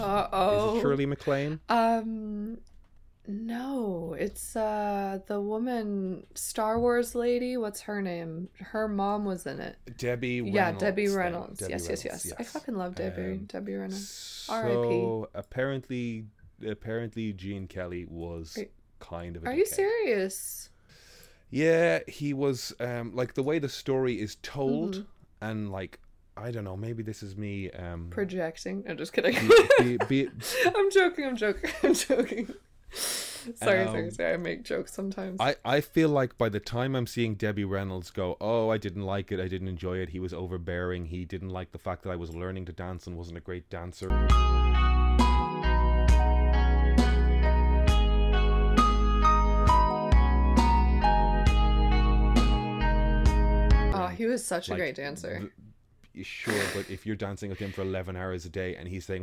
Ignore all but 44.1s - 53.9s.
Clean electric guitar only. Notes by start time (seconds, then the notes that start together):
Already playing: D#4
44.30 G#4
44.74 F#4
45.19 G#4
45.63 D#4
46.08 D#4
46.53 C#4
46.98 B3
47.43 D#4
47.87 G#4
48.33 F#4
48.77 G#4
49.22 D#4
49.67 D#4
50.12 C#4
50.56 B3
51.02 D#4
51.47 G#4
51.92 F#4
52.36 G#4
52.81 D#4
53.26 D#4
53.71 C#4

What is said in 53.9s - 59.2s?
oh, and, he was such a great dancer. th- Sure, but if you're dancing with him for 11 hours a day and he's saying,